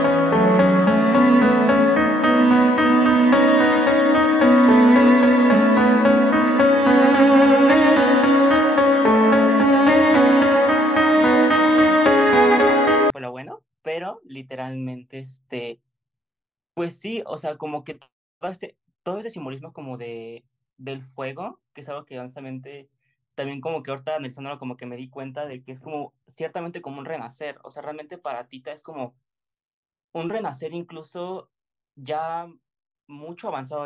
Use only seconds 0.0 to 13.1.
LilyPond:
<<
  \new Staff \with { instrumentName = "Grand piano" } { \time 4/4 \key fis \dorian \tempo 4 = 110 cis'8 a8 cis'8 cis'8 cis'8 b8 cis'8 dis'8 | dis'8 b8 dis'8 dis'8 cis'8 b8 cis'8 dis'8 | cis'8 a8 cis'8 cis'8 cis'8 b8 cis'8 dis'8 | cis'8 b8 cis'8 cis'8 cis'8 b8 cis'8 dis'8 |
cis'8 a8 cis'8 cis'8 cis'8 b8 cis'8 dis'8 | dis'8 b8 dis'8 dis'8 cis'8 b8 cis'8 dis'8 | }
  \new Staff \with { instrumentName = "Cello" } { \time 4/4 \key fis \dorian r8 fis4 a8 b8 a4 r8 | b4 b4 dis'4. r8 | b2 a4 r8 b8 | cis'2 dis'8 cis'4 r8 |
r8 a4 cis'8 dis'8 cis'4 r8 | dis'4 dis'4 gis'4. r8 | }
>>